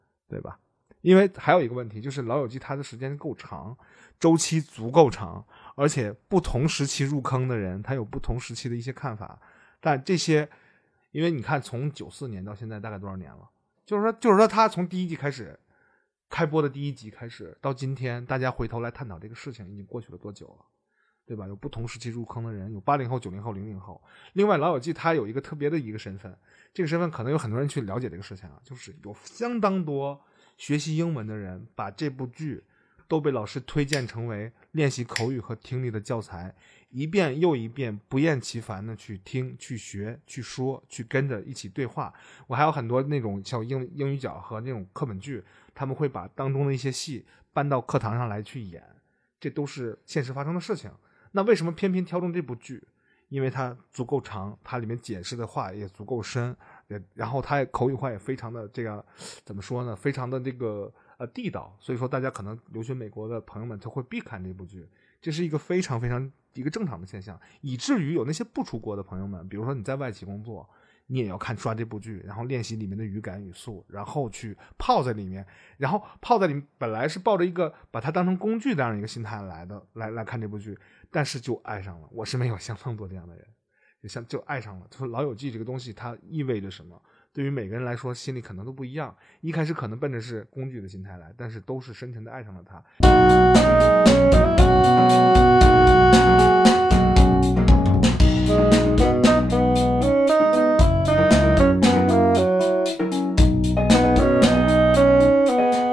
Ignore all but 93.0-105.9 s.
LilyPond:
<<
  \new Staff \with { instrumentName = "Tine electric piano" } { \time 5/4 \key b \major \tempo 4 = 116 dis'4 cis'8 gis'4 fis'8 cis'4 cis'4 | dis'4 cis'8 gis'4 fis'8 cis'4 cis'4 | dis'4 dis'4 b8 dis'4 dis'4 b8 | e'4 e'4 cis'8 e'4 e'4 cis'8 |
dis'4 dis'4 b8 dis'4 dis'4 b8 | }
  \new Staff \with { instrumentName = "Tenor saxophone" } { \time 5/4 \key b \major fis'4 dis'4 cis'8 dis'16 e'16 fis'2~ | fis'1 r4 | r8 gis4 b8 dis'8 b4 cis'8 dis'8 dis'8 | e'8 dis'4 cis'8 b8 ais8 fis4 r4 |
r4 b8 cis'8 dis'4 cis'4 b4 | }
  \new Staff \with { instrumentName = "Hollow-body jazz guitar" } { \clef bass \time 5/4 \key b \major <b, fis gis ais>8. r8 <b, fis gis ais>8. r8 <b, fis gis ais>8. r8 <b, fis gis cis'>8. r8 | <b, fis gis ais>8. r8 <b, fis gis ais>8. r8 <b, fis gis ais>8. r8 <b, fis gis ais>8. r8 | r8. <b, gis dis'>16 r16 <b, gis dis'>8 r8 <b, gis dis'>4~ <b, gis dis'>16 r8. <b, gis dis'>8. | r8. <fis e' ais'>16 r16 <fis e' ais'>8 r8 <fis e' ais'>4~ <fis e' ais'>16 r8. <fis e' ais'>8. |
r8. <b gis' dis''>16 r16 <b gis' dis''>8 r8 <b gis' dis''>4~ <b gis' dis''>16 r8. <b gis' dis''>8. | }
  \new Staff \with { instrumentName = "Fingered electric bass" } { \clef bass \time 5/4 \key b \major b,,2 b,,8 ais,,16 r16 b,,8 b,4 b,8 | b,,2 r8 b,,8 b,,4. b,,8 | b,,4. b,8 b,,2 r4 | fis,,4 cis,8 fis,2 r4. |
b,,4. b,8 b,,2 r4 | }
  \new DrumStaff \with { instrumentName = "Drums" } \drummode { \time 5/4 <hh bd>8 hh8 <hh sn>8 hh8 <hh sn>8 <hh bd>8 <hh bd>8 hh8 hh8 <hh bd>8 | <hh bd>8 <hh bd>8 <hh sn>8 <hh sn>8 <hh sn>8 <hh bd sn>8 <hh bd>8 hh8 \tuplet 3/2 { <bd tommh>8 toml8 sn8 } | <cymc bd>8 hh8 <hh sn>8 <hh bd sn>8 <hh sn>8 hh8 hh8 hh8 hh8 hh8 | <hh bd>8 hh8 <hh sn>8 <hh bd>8 <hh sn>8 hh8 hh8 hh8 hh8 hh8 |
<hh bd>8 hh8 <hh sn>8 <hh bd>8 <hh sn>8 hh8 hh8 hh8 hh8 <hh sn>8 | }
>>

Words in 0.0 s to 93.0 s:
对吧？因为还有一个问题就是《老友记》它的时间够长，周期足够长，而且不同时期入坑的人，他有不同时期的一些看法。但这些，因为你看，从九四年到现在大概多少年了？就是说，就是说，他从第一季开始开播的第一集开始到今天，大家回头来探讨这个事情，已经过去了多久了？对吧？有不同时期入坑的人，有八零后、九零后、零零后。另外，《老友记》它有一个特别的一个身份，这个身份可能有很多人去了解这个事情啊，就是有相当多学习英文的人把这部剧都被老师推荐成为练习口语和听力的教材，一遍又一遍不厌其烦的去听、去学、去说、去跟着一起对话。我还有很多那种像英英语角和那种课本剧，他们会把当中的一些戏搬到课堂上来去演，这都是现实发生的事情。那为什么偏偏挑中这部剧？因为它足够长，它里面解释的话也足够深，也然后它口语化也非常的这个怎么说呢？非常的这个呃地道，所以说大家可能留学美国的朋友们就会必看这部剧，这是一个非常非常一个正常的现象，以至于有那些不出国的朋友们，比如说你在外企工作。你也要看刷这部剧，然后练习里面的语感语速，然后去泡在里面，然后泡在里面。本来是抱着一个把它当成工具这样一个心态来的，来来看这部剧，但是就爱上了。我身边有相当多这样的人，就像就爱上了。他说《老友记》这个东西它意味着什么？对于每个人来说，心里可能都不一样。一开始可能奔着是工具的心态来，但是都是深沉的爱上了它。